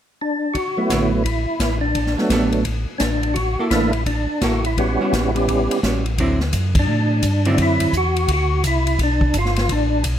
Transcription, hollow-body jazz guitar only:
0.91 D3 F#3 B3 E4
2.31 G3 B3 F#4 A4
3.59 A#3 E4 A4
4.43 A#3 E4 A4
5.01 G3 C#4 F#4
5.84 G3 C#4 F#4
6.20 D3 F#3 C4 E4
7.46 D3 F#3 C4 E4

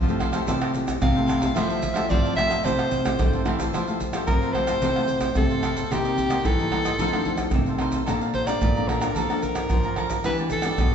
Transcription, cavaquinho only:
0.08 A4 C5 F5
0.19 E4 A4 C5 F5
0.33 A4 C5 F5
0.47 E4 A4 C5 F5
0.61 A4 C5 F5
0.73 muted cavaquinho stroke
1.15 A4 C5 F5
1.26 E4 A4 C5 F5
1.40 A4 C5 F5
1.54 E4 A4 C5 F5
1.69 A4 C5 F5
1.82 muted cavaquinho stroke
1.94 A4 C5 F5
2.23 A4 C5 F5
2.35 E4 A4 C5 F5
2.48 A4 C5 F5
2.63 E4 A4 C5 F5
2.78 A4 C5 F5
2.91 muted cavaquinho stroke
3.33 A4 C5 F5
3.46 E4 A4 C5 F5
3.59 A4 C5 F5
3.74 E4 A4 C5 F5
3.88 A4 C5 F5
4.01 muted cavaquinho stroke
4.15 A4 C5 F5
4.42 A4 C5 F5
4.54 E4 A4 C5 F5
4.67 A4 C5 F5
4.83 E4 A4 C5 F5
4.96 A4 C5 F5
5.09 muted cavaquinho stroke
5.51 A4 C5 F5
5.63 E4 A4 C5 F5
5.76 A4 C5 F5
5.91 D#4 A#4 C5 D#5
6.05 A#4 C5 D#5
6.18 muted cavaquinho stroke
6.30 A#4 C5 D#5
6.59 A#4 C5 D#5
6.71 D#4 A#4 C5 D#5
6.85 A#4 C5 D#5
7.00 D#4 A4 C5 F5
7.14 A4 C5 F5
7.27 muted cavaquinho stroke
7.68 A4 C5 F5
7.80 D#4 A4 C5 F5
7.93 A4 C5 F5
8.06 A4 D5 F5 A#5
8.21 D5 F5 A#5
8.34 muted cavaquinho stroke
8.47 D5 F5 A#5
8.77 D5 F5 A#5
8.88 A4 D5 F5 A#5
9.01 D5 F5 A#5
9.15 A4 D5 F5 A#5
9.30 D5 F5 A#5
9.43 muted cavaquinho stroke
9.85 D5 F5 A#5
9.97 A4 D5 F5 A#5
10.10 D5 F5 A#5
10.26 E4 G4 B4 D5
10.39 G4 B4 D5
10.52 muted cavaquinho stroke
10.65 G4 B4 D5

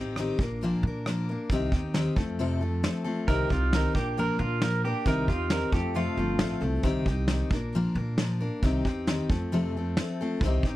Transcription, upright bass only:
Already playing: A1
0.39 A#1
0.83 A#2
1.49 C2
1.72 D#2
2.17 F2
3.28 C2
3.51 C2
3.95 A#1
4.39 A#2
5.06 C2
5.28 E2
5.72 F2
6.17 G1
6.40 A1
6.62 C2
6.83 C2
7.06 C2
7.51 A#1
7.95 A#2
8.63 C2
8.85 E2
9.29 F2
10.41 C2
10.63 A1

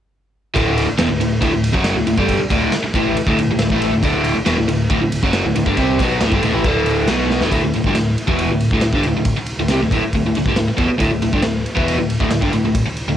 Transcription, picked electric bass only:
0.56 D1
0.88 muted picked electric bass stroke
0.99 E1
1.10 D1
1.19 D1
1.42 D1
1.53 D1
1.74 F#1
1.95 D1
2.05 D1
2.18 G1
2.39 muted picked electric bass stroke
2.51 D1
2.71 muted picked electric bass stroke
2.83 muted picked electric bass stroke
2.94 A1
3.15 muted picked electric bass stroke
3.26 D1
3.38 D1
3.48 D1
3.60 D1
3.71 A1
3.92 D1
4.03 D1
4.37 muted picked electric bass stroke
4.46 E1
4.57 D1
4.68 D1
4.90 D1
5.01 D1
5.23 F#1
5.44 D1
5.55 D1
5.66 G1
5.77 C2
5.99 B1
6.19 D1
6.32 G1
6.42 D1
6.53 A1
6.65 D1
7.07 B1
7.40 D1
7.52 D1
7.61 D1
7.73 D1
7.85 G1
7.94 D1
8.28 E1
8.49 D1
8.71 D1
8.83 D1
8.93 G1
9.04 D1
9.14 D1
9.36 muted picked electric bass stroke
9.58 D1
9.69 C2
9.80 D1
9.91 D1
10.03 muted picked electric bass stroke
10.13 D1
10.25 D1
10.36 D1
10.46 G1
10.58 D1
10.69 muted picked electric bass stroke
10.79 E1
10.90 muted picked electric bass stroke
11.00 D1
11.12 D1
11.22 D1
11.33 G1
11.44 D1
11.77 E1
11.98 D1
12.20 D1
12.32 D1
12.42 G1
12.53 D1
12.63 D1
12.85 muted picked electric bass stroke
13.06 D1

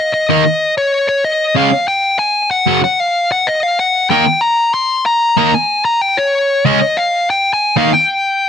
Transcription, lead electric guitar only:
0.00 D#5
0.14 D#5
0.30 D#5
0.78 C#5
1.09 C#5
1.25 D#5
1.56 F5
1.88 G5
2.19 G#5
2.51 F#5
2.84 F#5
3.00 F5
3.32 F#5
3.47 D#5
3.63 F5
3.79 F#5
4.10 G5
4.41 A#5
4.74 C6
5.06 A#5
5.38 A#5
5.54 G#5
5.85 A#5
6.01 G5
6.17 C#5
6.66 D#5
6.97 F5
7.30 G5
7.53 G#5
7.77 F5
7.93 G5

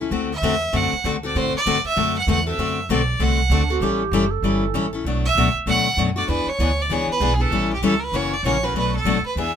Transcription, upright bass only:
0.11 D2
0.42 E2
0.73 F#2
0.93 muted upright bass stroke
1.04 D2
1.35 A2
1.53 muted upright bass stroke
1.66 G2
1.84 muted upright bass stroke
1.97 F#2
2.27 E2
2.58 F#2
2.89 B1
3.19 C2
3.49 D2
3.81 A1
4.11 F#1
4.42 G1
4.74 A1
5.05 B1
5.35 C#2
5.54 muted upright bass stroke
5.66 D2
5.97 F#2
6.28 E2
6.46 muted upright bass stroke
6.59 D2
6.90 C#2
7.08 muted upright bass stroke
7.20 B1
7.51 A1
7.82 C#2
8.12 F#1
8.43 A#1
8.74 B1
9.04 A1
9.23 muted upright bass stroke
9.35 E2

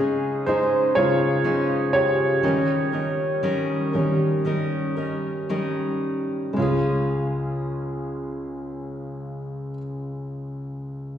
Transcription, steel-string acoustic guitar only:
0.00 C#4 D#4 G#4
0.47 G#3 C#4 D#4 G#4
0.95 C#4 D#4 G#4
1.44 C#3 G#3 C#4 D#4 G#4
2.43 D#3 G3 C#4 D#4 A#4
2.92 C#4 D#4 A#4
3.43 D#3 G3 C#4 D#4 A#4
3.93 C#4 D#4 A#4
4.45 G3 C#4 D#4 A#4
4.97 C#4 D#4 A#4
5.49 D#3 G3 C#4 D#4 A#4
6.53 C#3 G#3
6.59 C#4 F4
6.64 G#4

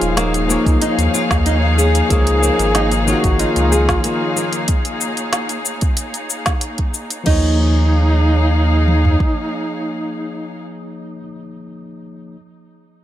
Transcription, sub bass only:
0.02 D#1
0.66 C#2
0.98 D#2
1.31 D#2
2.11 C#2
2.59 G#1
3.24 G#1
3.56 C#2
3.89 G#1
7.27 D#2

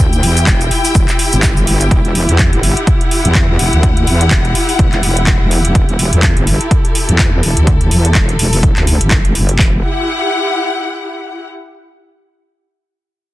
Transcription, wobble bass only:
Already playing: D2
0.23 E2
0.47 E1
0.95 E1
1.33 G1
1.67 G1
1.91 E1
2.29 E2
2.53 G1
3.25 E2
3.59 E1
3.73 D2
4.07 E2
4.31 E1
4.79 E1
5.03 E1
5.41 E1
5.75 E1
6.13 E2
6.37 G1
7.09 E2
7.43 E1
7.57 D2
7.91 E2
8.15 E1
8.39 E1
8.77 D2
9.01 G1
9.35 F#1
9.59 E1

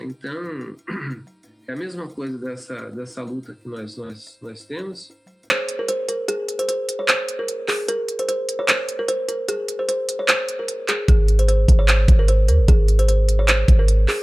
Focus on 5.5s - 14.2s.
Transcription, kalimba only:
5.50 C5
5.79 A#4
5.88 C5
6.08 A#4
6.28 G#4
6.59 C5
6.68 C5
6.99 C#5
7.08 C5
7.39 A#4
7.68 G#4
7.88 A#4
8.19 C5
8.28 C5
8.59 C#5
8.68 C5
8.99 A#4
9.08 C5
9.28 A#4
9.48 G#4
9.79 C5
9.89 C5
10.19 C#5
10.28 C5
10.59 A#4
10.88 G#4
11.08 G#4
11.39 C5
11.48 C5
11.79 C#5
11.88 C5
12.19 A#4
12.28 C5
12.48 A#4
12.68 G#4
12.99 C5
13.08 C5
13.39 C#5
13.48 C5
13.79 A#4
14.09 G#4

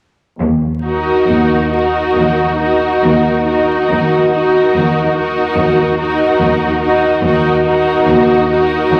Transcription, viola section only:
0.84 D#4
1.72 D#4
2.59 D#4
3.48 D#4
4.34 D#4
5.18 D#4
5.98 D#4
6.82 D#4
7.24 D#4
7.66 D#4
8.50 D#4

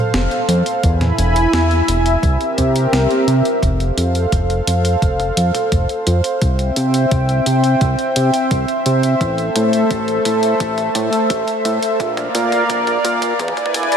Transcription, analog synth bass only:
0.14 F1
0.48 F2
0.83 E2
1.18 E1
1.53 E2
1.88 E1
2.23 C2
2.58 C3
2.93 C2
3.27 C3
3.62 F1
3.97 F2
4.32 F1
4.67 F2
5.02 F1
5.37 F2
5.72 F1
6.07 F2
6.42 C2
6.77 C3
7.12 C2
7.46 C3
7.81 C2
8.16 C3
8.51 C2
8.86 C3
9.21 A1
9.56 A2
9.91 A1
10.26 A2
10.60 A1
10.95 A2
11.30 A1
11.65 A2
12.00 A#1
12.35 A#2
12.70 A#1
13.05 A#2
13.39 E2
13.74 E1

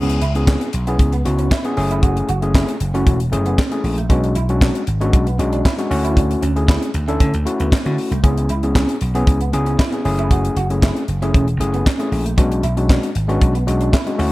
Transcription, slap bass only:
Already playing: C#2
0.22 C#2
0.74 B1
0.99 C#2
1.26 C#2
1.77 F#1
2.29 F#1
2.81 F#1
3.07 E1
3.32 F#1
3.84 A#1
4.10 B1
4.36 B1
4.88 G#1
5.13 B1
5.39 B1
5.91 D2
6.43 D2
6.94 D2
7.20 D3
7.34 D2
7.60 D2
7.86 D3
8.11 C2
8.24 C#2
8.50 C#2
9.01 B1
9.27 C#2
9.53 C#2
10.05 F#1
10.56 F#1
11.08 F#1
11.34 E1
11.60 F#1
12.12 A#1
12.38 B1
12.64 B1
13.15 G#1
13.42 B1
13.68 B1
14.19 D2

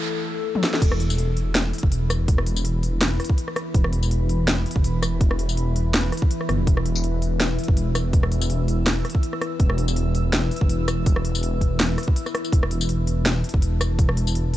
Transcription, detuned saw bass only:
0.82 E1
1.83 F#1
1.91 E1
2.28 E1
3.75 E1
4.76 F#1
4.84 E1
5.21 E1
6.49 G1
6.59 E1
6.67 E1
7.68 F#1
7.77 E1
8.13 E1
9.60 E1
10.61 F#1
10.70 E1
11.06 E1
12.53 E1
13.54 F#1
13.62 E1
13.99 E1

